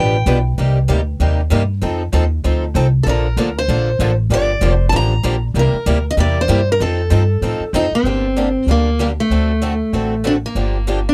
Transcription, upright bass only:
Already playing: A1
0.26 B1
0.58 C2
0.89 D2
1.20 D#2
1.51 G2
1.82 F2
2.13 D#2
2.44 D2
2.75 C2
3.06 A#1
3.37 D2
3.68 A#1
3.99 A1
4.30 G1
4.61 F1
4.93 A1
5.24 A#1
5.54 C2
5.73 muted upright bass stroke
5.86 D2
6.17 E2
6.49 G2
6.80 F2
7.11 G2
7.42 A2
7.60 muted upright bass stroke
7.73 F2
7.91 muted upright bass stroke
8.04 G1
8.66 D2
9.30 D2
9.93 A1
10.55 G1

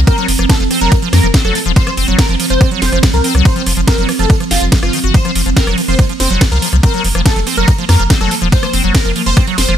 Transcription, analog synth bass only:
0.28 F1
0.39 F1
0.60 F1
0.81 F1
1.13 F2
1.23 F1
1.45 F1
1.66 D#1
1.97 F1
2.08 F1
2.29 F1
2.50 F1
2.82 F1
2.92 F1
3.14 C2
3.35 C2
3.66 F1
3.77 F1
3.98 F1
4.19 F1
4.51 F1
4.61 F1
4.83 F#1
5.04 F#1
5.35 F1
5.46 F1
5.67 F1
5.88 F1
6.20 F1
6.30 F1
6.52 C2
6.73 C2
7.04 F1
7.15 F1
7.36 F1
7.57 F1
7.89 F2
8.00 F1
8.21 F1
8.42 D#1
8.73 F1
8.84 F1
9.05 F1
9.26 F1
9.58 F1
9.69 F1

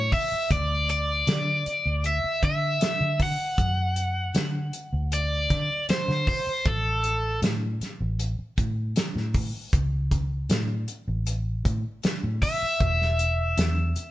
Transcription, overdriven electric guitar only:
Already playing: C#5
0.13 E5
0.52 D5
0.91 D5
2.06 E5
2.45 E5
3.23 F#5
5.14 D5
5.90 C5
6.28 C5
6.67 A4
12.43 E5

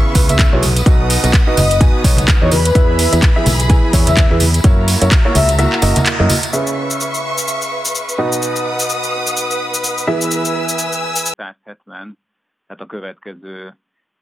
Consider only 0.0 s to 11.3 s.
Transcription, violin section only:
Already playing: E4 B4 C#6
0.63 B4 F#5 D#6
2.52 E4 G#4 B5
4.64 F#4 A#5
6.53 B4 E5 C#6
8.18 F#5 D#6
10.07 G#5 E6

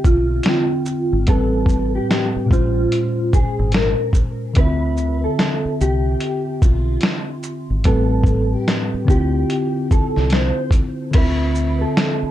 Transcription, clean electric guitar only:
0.06 F4
1.29 A4
1.95 G4
2.52 F4
3.34 G#4
3.75 A#4
4.58 B4
5.24 A4
5.81 G4
6.63 F4
7.86 A4
8.53 G4
9.10 G4
9.92 A4
10.33 C5
11.15 B4
11.81 A4

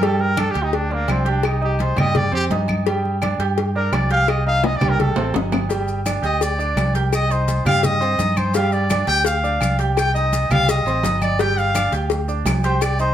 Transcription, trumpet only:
0.03 A4
0.21 A#4
0.39 A4
0.51 G4
0.63 D#4
0.75 D4
0.93 A#3
1.11 C4
1.29 D4
1.46 D#4
1.64 G4
1.82 C5
1.99 D#5
2.17 D5
2.35 G4
3.76 A#4
3.94 D5
4.12 F5
4.29 D#5
4.47 F5
4.65 D#5
4.77 D5
4.89 A#4
5.00 A4
6.25 D#5
6.42 D5
6.96 A#4
7.13 D#5
7.31 C5
7.66 F5
7.84 D#5
8.37 C5
8.55 F5
8.72 D5
9.08 G5
9.26 F5
9.79 D5
9.97 G5
10.14 D#5
10.51 F5
10.70 D#5
11.23 D5
11.40 G5
11.58 F5
12.65 C5
12.82 D5
13.00 C5

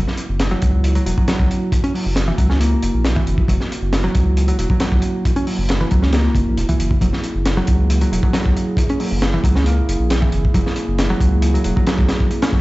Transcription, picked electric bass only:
0.51 F#3
0.95 F#3
1.06 F#3
1.17 F#3
1.28 F#3
1.84 C#4
1.94 F#3
2.28 E3
2.38 F#3
2.50 C#4
2.60 A#3
3.16 E3
3.48 F#3
4.04 F#3
4.48 F#3
4.59 F#3
4.70 F#3
4.81 F#3
5.36 C#4
5.47 F#3
5.81 E3
5.91 F#3
6.03 C#4
6.13 A#3
6.69 E3
7.01 F#3
7.57 F#3
8.01 F#3
8.12 F#3
8.23 F#3
8.34 F#3
8.90 C#4
9.00 F#3
9.34 E3
9.44 F#3
9.56 C#4
9.66 A#3
10.22 E3
10.54 F#3
11.10 F#3
11.54 F#3
11.64 F#3
11.76 F#3
11.87 F#3
12.43 C#4
12.53 F#3

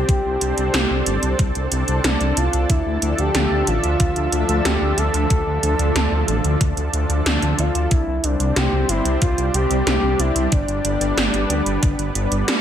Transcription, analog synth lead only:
0.09 G4
2.05 D4
2.37 F4
2.70 E4
3.19 G4
3.68 F4
4.65 G4
4.98 A4
5.31 A4
7.27 D4
7.59 F4
7.92 E4
8.24 D4
8.56 G4
8.89 E4
9.21 F4
9.54 G4
9.87 G4
10.19 E4
10.52 D4

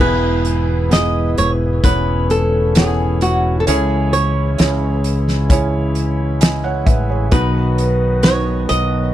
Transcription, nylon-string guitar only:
0.01 B4
0.93 D#5
1.38 C#5
1.84 B4
2.31 A4
2.77 G#4
3.22 F#4
3.60 A4
3.68 G#4
4.13 C#5
7.32 B4
8.23 C#5
8.69 D#5

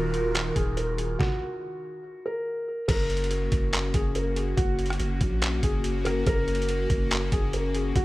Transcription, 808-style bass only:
Already playing: D#1
0.56 D#1
2.89 F#1
3.52 F#1
3.94 F#1
4.58 F#1
5.00 F#1
5.21 A#1
5.63 F#1
6.27 F#1
6.90 F#1
7.32 F#1
7.96 F#1

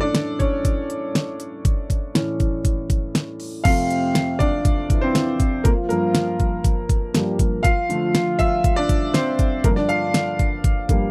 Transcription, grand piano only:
Already playing: A2 E3 A3 C#4 A4
0.01 D4 D5
0.39 C#4 C#5
2.14 A2 E3 C#4
3.64 F2 C3 A3 F4 F5
4.39 D4 D5
5.01 C4 C5
5.64 A#3 A#4
5.89 G2 F3 A#3 A#4
7.14 G2 F3 A#3
7.63 F4 F5
7.89 D3 F3 A3
8.39 F4 E5
8.76 D4 D5
9.14 C4 C5
9.64 G2 F3 A#3 A#4
9.76 D4 D5
9.89 F4 F5
10.89 G2 F3 A#3

